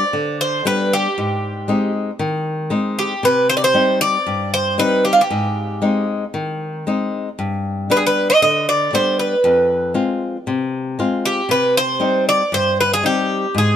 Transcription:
Already playing: D5
0.13 D3
0.41 C5
0.65 G3 B3 D4 B4
0.93 G4
1.18 G#2
1.68 G#3 C4 D#4
2.19 D#3
2.70 G#3 C4 D#4
2.99 G4
3.23 C3 B4
3.49 C5
3.57 D5
3.64 C5
3.74 G3 C4 D#4
4.01 D5
4.27 G2
4.54 C5
4.78 G3 C4 D#4 B4
5.05 G4
5.13 F4
5.21 G4
5.30 G#2
5.82 G#3 C4 D#4
6.34 D#3
6.87 G#3 C4 D#4
7.39 G2
7.90 G3 B3 D4 B4
7.97 G#4
8.07 B4
8.30 D#5
8.42 D3 D#5
8.69 D5
8.93 G3 B3 D4 C5
9.19 B4
9.44 F2
9.94 G#3 C4 F4
10.47 C3
10.99 G#3 C4 F4
11.26 G4
11.49 C3 B4
11.77 C5
12.00 G3 C4 D#4
12.29 D5
12.52 G2 C5
12.81 B4
12.93 G#4
13.03 G3 C4 D#4 G4
13.55 G#2 G#4

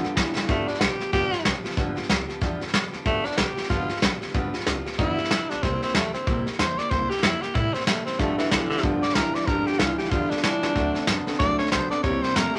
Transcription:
Already playing: G2 D3 B3
0.03 F3 B3 F4 G4, muted upright bass stroke, snare
0.16 G2 E3 F3 B3 F4 G4, kick, snare, hi-hat pedal
0.35 E2 G2 E3 F3 B3 F4 G4, snare
0.48 G1 G2 D3 F3 A3 B3 F4 G4, kick, snare
0.68 F3 B3 D4 F4 G4, muted upright bass stroke, snare
0.75 snare
0.80 B1 F3 B3 F4 G4, snare, hi-hat pedal
0.99 F3 B3 F4 G4, muted upright bass stroke, snare
1.12 F1 G2 D3 F3 B3 F4 G4, kick, snare
1.32 F3 B3 F4 G4, muted upright bass stroke, snare
1.39 snare
1.45 B1 F3 B3 G4, snare, hi-hat pedal
1.64 F3 B3 F4 G4, muted upright bass stroke, snare
1.71 snare
1.77 G1 G2 D3 F3 B3 F4 G4, kick, snare
1.96 F3 B3 F4 G4, muted upright bass stroke, snare
2.03 snare
2.08 C2 F3 B3 F4 G4, snare, hi-hat pedal
2.28 F3 B3 F4 G4, snare
2.41 E2 G2 D3 F3 B3 F4 G4, kick, snare
2.60 F3 B3 F4 G4, muted upright bass stroke, snare
2.67 snare
2.73 F2 F3 B3 F4 G4, snare, hi-hat pedal
2.92 E2 F3 B3 F4 G4, snare
3.05 G1 G2 D3 F3 A3 B3 F4 G4, kick, snare
3.24 F3 B3 D4 F4 G4, muted upright bass stroke, snare
3.31 snare
3.37 B1 F3 B3 F4 G4, snare, hi-hat pedal
3.56 F3 B3 F4 G4, muted upright bass stroke, snare
3.63 snare
3.69 F1 G2 D3 F3 B3 F4 G4, kick, snare
3.88 F3 B3 F4 G4, snare
3.96 snare
4.01 B1 F3 B3 G4, snare, hi-hat pedal
4.20 F3 B3 F4 G4, muted upright bass stroke, snare
4.28 snare
4.34 G1 G2 D3 F3 B3 F4 G4, kick, snare
4.53 F3 B3 F4 G4, muted upright bass stroke, snare
4.60 snare
4.66 C2 F3 B3 F4 G4, snare, hi-hat pedal
4.85 F3 B3 F4 G4, snare
4.92 snare
4.98 E2 G2 D3 F3 B3 E4 F4 G4, kick, snare
5.17 F3 B3 F4 G4, snare
5.24 snare
5.30 F2 F3 B3 F4 G4, snare, hi-hat pedal
5.49 B1 F3 B3 D4 F4 G4, snare
5.63 C2 C3 G3 A#3 C4 E4 G4, kick, snare
5.82 A#3 C4 E4 G4, snare
5.89 snare
5.94 E2 G3 A3 A#3 E4 G4, snare, hi-hat pedal
6.14 A#3 C4 E4 G4, muted upright bass stroke, snare
6.27 A#1 C3 G3 A#3 E4 G4, kick, snare
6.46 A#3 E4 G4, snare
6.53 snare
6.59 E2 G3 A#3 E4 G4 C5, snare, hi-hat pedal
6.78 A#3 E4 G4 D5, muted upright bass stroke, snare
6.90 C2 C3 G3 A#3 E4 G4 C5, kick, snare
7.10 A#3 E4 G4, muted upright bass stroke, snare
7.17 snare
7.23 F2 G3 A#3 E4 G4, snare, hi-hat pedal
7.42 A#3 E4 G4, muted upright bass stroke, snare
7.55 A2 C3 G3 A#3 E4 G4, kick, snare
7.74 A#3 C4 E4 G4, snare
7.81 snare
7.87 A#2 G3 A3 A#3 E4 G4, snare, hi-hat pedal
8.06 A1 A#3 C4 E4 G4, snare
8.13 snare
8.19 G1 G2 D3 F3 A3 B3 F4 G4, kick, snare
8.38 E3 F3 B3 F4 G4, muted upright bass stroke, snare
8.45 snare
8.50 B1 G2 D3 E3 F3 B3 F4 G4, snare, hi-hat pedal
8.70 G2 D3 E3 F3 B3 F4 G4, muted upright bass stroke, snare
8.77 snare
8.83 F1 G2 D3 F3 B3 F4 G4, kick, snare
9.02 F3 B3 F4 G4 D5, muted upright bass stroke, snare
9.09 snare
9.15 B1 G2 E3 F3 B3 F4 G4 A#4, snare, hi-hat pedal
9.34 G2 E3 F3 B3 F4 G4 D5, muted upright bass stroke, snare
9.41 snare
9.47 G1 G2 D3 F3 B3 F4 G4 A#4, kick, snare
9.66 F3 B3 F4 G4, muted upright bass stroke, snare
9.73 snare
9.79 C2 G2 E3 F3 B3 F4 G4, snare, hi-hat pedal
9.98 G2 E3 F3 B3 F4 G4, snare
10.05 snare
10.10 E2 G2 D3 F3 B3 F4 G4, kick, snare
10.30 F3 B3 D4 F4 G4, muted upright bass stroke, snare
10.37 snare
10.43 F2 G2 E3 F3 B3 D4 F4 G4, snare, hi-hat pedal
10.62 E2 G2 E3 F3 B3 F4 G4, snare
10.75 D2 D3 F#3 A3 C4 D4 A4, kick, snare
10.94 C4 D4 A4, snare
11.01 snare
11.07 F#2 D3 F#3 B3 C4 D4 A4, snare, hi-hat pedal
11.27 D3 B3 C4 D4 A4, muted upright bass stroke, snare
11.34 snare
11.39 C2 D3 F#3 A3 C4 D4 A4 D5, kick, snare
11.58 C4 D4 A4 C#5, snare
11.66 snare
11.71 B1 D3 F#3 B3 C4 D4 A4 C5, snare, hi-hat pedal
11.90 D3 B3 C4 D4 A4 D5, muted upright bass stroke, snare
12.03 C2 C3 G3 A#3 E4 G4 C#5, kick, snare
12.22 A#3 E4 G4 C5, snare
12.30 snare
12.35 F2 C3 G3 A3 A#3 E4 G4 A#4, snare, hi-hat pedal
12.54 C3 G4

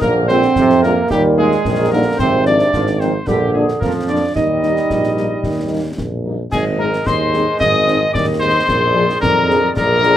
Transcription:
0.01 A#1 D3 A#3 A#4, concert bass drum, snare
0.28 G#3 C4 D4 F4 C5, snare
0.42 snare
0.56 F2 C3, concert bass drum, snare
0.70 snare
0.82 G#3 A#3 D4 F4 A#4, snare
1.09 D#2 A#2 G3 G4, concert bass drum, snare
1.37 G3 G#3 A#3 D#4 G#4
1.51 snare
1.64 A#1 D#3, concert bass drum, snare
1.91 D3 G3 A#3 D#4 A#4
2.17 G#1 C3 C4 C5, concert bass drum, snare, crash
2.45 F3 C4 D4 D5, snare
2.59 snare
2.72 G#1 F3, concert bass drum, snare
2.87 snare
2.99 D#3 F3 C4 C5, snare
3.26 A#1 D3 G3 G4, concert bass drum, snare
3.53 F3 G#3 A#3 D4 G#4
3.69 snare
3.80 F2 F3 A#3 A#4, concert bass drum, snare
4.08 F3 A#3 D4 D5
4.35 D#2 G3 D#4 D#5, concert bass drum, snare
4.62 G3 A#3 D#4, snare
4.76 snare
4.90 A#1, concert bass drum, snare
5.03 snare
5.16 G3 A#3 D#4, snare
5.44 D#2, concert bass drum, snare
5.70 G3 A#3 D#4
5.98 A#1, concert bass drum, snare
6.25 G3 A#3 D#4
6.51 G#1 D#3 G#3 G#4 D#5 G#5, concert bass drum, snare, crash
6.78 G#3 C4 D#4 A#4 A#5
6.93 snare
7.06 D#2 G#4 C5 D#5 C6, concert bass drum, snare
7.33 G#3 C4 D#4, snare
7.59 G#1 G#4 D#5 D#6, concert bass drum, snare
7.87 G#3 C4 D#4, snare
8.13 D#2 D5 D6, concert bass drum, snare
8.40 G#3 C4 D#4 C5 C6
8.67 A#1 G#3 G#4 D5, concert bass drum, snare
8.95 F3 D4 G#4
9.10 snare
9.21 F2 G#4 A#4 D5 A#5, concert bass drum, snare
9.49 F3 D4 G#4, snare
9.76 A#1 D3 G#4 A#4 D5 A#5, concert bass drum, snare
10.03 F3 D4 G#4, snare

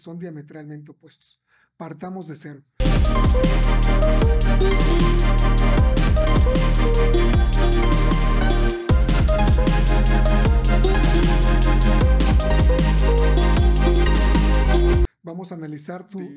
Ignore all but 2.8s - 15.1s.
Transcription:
Already playing: D#1 A#3 D#4 G4 D5 G5
2.85 snare, closed hi-hat
2.96 kick
3.05 D#5, closed hi-hat
3.15 D#1 A#3 D#4 G4 D5 C6
3.24 kick, open hi-hat
3.29 closed hi-hat
3.34 C5
3.43 D#1 A#3 D#4 G4 D5 C6, snare, closed hi-hat
3.63 closed hi-hat
3.83 closed hi-hat
4.02 D#5, closed hi-hat
4.21 D#1 D#4 A#4 D5 G5, kick, closed hi-hat
4.41 closed hi-hat
4.60 G4, closed hi-hat
4.71 D#1 A#3 D#4 G4 D5 C6
4.80 snare, open hi-hat
4.85 closed hi-hat
4.90 F4
4.99 D#1 A#3 D#4 G4 D5 C6, snare, closed hi-hat
5.19 closed hi-hat
5.38 closed hi-hat
5.58 closed hi-hat
5.77 D#1 G4 C5 G5, kick, closed hi-hat
5.97 snare, closed hi-hat
6.07 kick
6.16 D#5, closed hi-hat
6.27 D#1 A#3 D#4 G4 D5 C6
6.36 kick, open hi-hat
6.41 closed hi-hat
6.46 C5
6.55 D#1 A#3 D#4 G4 D5 C6, snare, closed hi-hat
6.75 closed hi-hat
6.85 A#4
6.94 A#4, closed hi-hat
7.14 F4, closed hi-hat
7.33 D#1 A#3 D#4 F4 G4 D5 G5, kick, closed hi-hat
7.53 closed hi-hat
7.63 F4
7.72 F4, closed hi-hat
7.82 D#1 A#3 D#4 G4 D5 C6
7.92 snare, open hi-hat
7.97 closed hi-hat
8.11 D#1 A#3 D#4 G4 D5 C6, snare, closed hi-hat
8.31 closed hi-hat
8.41 D#1 A#3 D#4 G4 D5 G5
8.50 F4, closed hi-hat
8.70 closed hi-hat
8.89 F1 G#3 D#4 F4 C5 F5, kick, closed hi-hat
9.09 snare, closed hi-hat
9.19 kick
9.28 D#5, closed hi-hat
9.38 F1 G#3 D#4 F4 C5 G#5
9.47 kick, open hi-hat
9.53 closed hi-hat
9.58 C5
9.67 F1 G#3 D#4 F4 C5 G#5, snare, closed hi-hat
9.87 closed hi-hat
10.06 closed hi-hat
10.25 D#5, closed hi-hat
10.45 F1 G#3 D#4 F4 A#4 C5 F5, kick, closed hi-hat
10.64 closed hi-hat
10.84 G4, closed hi-hat
10.94 F1 G#3 D#4 F4 C5 G#5
11.03 snare, open hi-hat
11.09 closed hi-hat
11.14 F4
11.23 F1 G#3 D#4 F4 C5 G#5, snare, closed hi-hat
11.42 closed hi-hat
11.62 closed hi-hat
11.81 closed hi-hat
12.01 G#1 C5 G5, kick, closed hi-hat
12.20 snare, closed hi-hat
12.31 kick
12.40 D#5, closed hi-hat
12.50 G#1 G#3 D#4 G4 C5 A#5
12.59 kick, open hi-hat
12.64 closed hi-hat
12.69 C5
12.79 G#1 G#3 D#4 G4 C5 A#5, snare, closed hi-hat
12.98 closed hi-hat
13.08 A#4
13.17 A#4, closed hi-hat
13.37 F4, closed hi-hat
13.56 G#1 F4 G5, kick, closed hi-hat
13.76 closed hi-hat
13.86 F4
13.96 F4, closed hi-hat
14.06 G#1 G#3 D#4 G4 C5 A#5
14.15 snare, open hi-hat
14.20 closed hi-hat
14.35 G#1 G#3 D#4 G4 C5 A#5, snare, closed hi-hat
14.54 closed hi-hat
14.64 G#1 G#3 D#4 G4 C5 G5
14.74 F4, closed hi-hat
14.93 kick, closed hi-hat

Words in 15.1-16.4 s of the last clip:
Vamos a analizar tu,